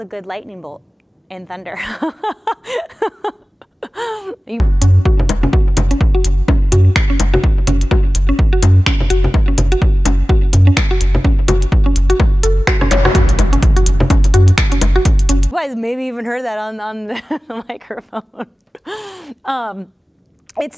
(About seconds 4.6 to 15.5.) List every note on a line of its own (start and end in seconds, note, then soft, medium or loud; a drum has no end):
4.81 4.99 F#2 medium
4.81 4.87 C#4 medium
4.81 closed hi-hat medium
5.05 5.09 F#4 loud
5.05 kick loud
5.19 low conga medium
5.29 5.46 E1 medium
5.29 closed hi-hat medium
5.29 low bongo medium
5.43 5.47 C#4 medium
5.43 low conga medium
5.53 5.56 F#4 medium
5.53 kick loud
5.77 5.94 F#1 loud
5.77 closed hi-hat medium
5.77 low bongo medium
5.77 low conga medium
5.91 5.95 C#4 medium
5.91 closed hi-hat soft
6.01 kick loud
6.15 6.17 F#4 loud
6.24 6.42 F#1 loud
6.24 closed hi-hat medium
6.48 6.54 C#4 medium
6.48 kick loud
6.48 low bongo medium
6.72 6.89 F#2 medium
6.72 6.75 F#4 loud
6.72 closed hi-hat medium
6.72 low conga medium
6.96 finger snap medium
6.96 kick loud
7.10 7.14 C#4 medium
7.20 7.37 F#1 medium
7.20 closed hi-hat medium
7.20 low bongo medium
7.34 7.36 F#4 loud
7.34 low conga medium
7.44 kick loud
7.67 7.84 F#1 loud
7.67 7.73 C#4 medium
7.67 closed hi-hat medium
7.67 low conga medium
7.81 closed hi-hat soft
7.91 7.94 F#4 loud
7.91 kick loud
7.91 low bongo medium
8.15 8.32 F#1 loud
8.15 closed hi-hat medium
8.29 8.33 C#4 medium
8.39 kick loud
8.53 8.55 F#4 loud
8.63 8.80 F#2 medium
8.63 closed hi-hat medium
8.63 low bongo medium
8.86 8.92 C#4 medium
8.86 finger snap loud
8.86 kick loud
9.00 low conga medium
9.10 9.27 F#1 loud
9.10 9.13 F#4 loud
9.10 closed hi-hat medium
9.24 low conga medium
9.34 kick loud
9.34 low bongo medium
9.48 9.52 C#4 medium
9.58 9.75 F#1 loud
9.58 closed hi-hat medium
9.58 low conga medium
9.72 9.74 F#4 loud
9.72 closed hi-hat soft
9.82 kick loud
10.05 10.23 F#1 loud
10.05 10.11 C#4 medium
10.05 closed hi-hat medium
10.05 low bongo medium
10.29 10.33 F#4 loud
10.29 kick loud
10.53 10.70 F#2 medium
10.53 closed hi-hat medium
10.53 low conga medium
10.67 10.71 C#4 medium
10.77 finger snap loud
10.77 kick loud
10.77 low bongo medium
10.91 10.93 F#4 loud
11.01 11.18 F#1 loud
11.01 closed hi-hat medium
11.15 low conga medium
11.24 11.30 C#4 medium
11.24 kick loud
11.48 11.65 F#1 loud
11.48 11.51 F#4 loud
11.48 closed hi-hat medium
11.48 low bongo medium
11.48 low conga medium
11.62 closed hi-hat soft
11.72 kick loud
11.86 11.90 C#4 medium
11.96 12.13 F#1 loud
11.96 closed hi-hat medium
12.10 12.12 F#4 loud
12.10 closed hi-hat soft
12.20 kick loud
12.20 low bongo medium
12.43 12.61 F#1 medium
12.43 12.47 A4 medium
12.43 closed hi-hat medium
12.67 12.75 F#4 loud
12.67 finger snap loud
12.67 kick loud
12.67 cross-stick medium
12.81 12.85 C#4 loud
12.81 cross-stick medium
12.81 low conga medium
12.91 13.08 F#1 medium
12.91 12.94 C#5 medium
12.91 closed hi-hat medium
12.91 zap medium
12.91 low bongo medium
13.05 13.09 F#4 loud
13.05 cross-stick medium
13.05 low conga medium
13.15 13.18 F#4 loud
13.15 kick loud
13.15 closed hi-hat medium
13.15 impact medium
13.29 closed hi-hat soft
13.39 13.56 F#1 loud
13.39 closed hi-hat medium
13.39 low bongo medium
13.53 13.57 C#4 medium
13.53 closed hi-hat soft
13.63 kick loud
13.63 closed hi-hat medium
13.76 13.79 F#4 loud
13.76 closed hi-hat soft
13.86 14.03 F#1 loud
13.86 closed hi-hat medium
14.00 low conga loud
14.10 14.16 C#4 medium
14.10 kick loud
14.10 closed hi-hat medium
14.10 low bongo medium
14.24 closed hi-hat soft
14.34 14.51 F#2 medium
14.34 14.37 F#4 loud
14.34 closed hi-hat medium
14.48 closed hi-hat soft
14.58 finger snap loud
14.58 kick loud
14.58 closed hi-hat medium
14.72 14.76 C#4 medium
14.72 closed hi-hat soft
14.81 14.99 F#1 loud
14.81 closed hi-hat medium
14.81 low bongo medium
14.96 14.98 F#4 loud
15.05 kick loud
15.05 closed hi-hat medium
15.19 closed hi-hat soft
15.29 15.46 F#1 loud
15.29 15.35 C#4 medium
15.29 closed hi-hat loud
15.43 closed hi-hat soft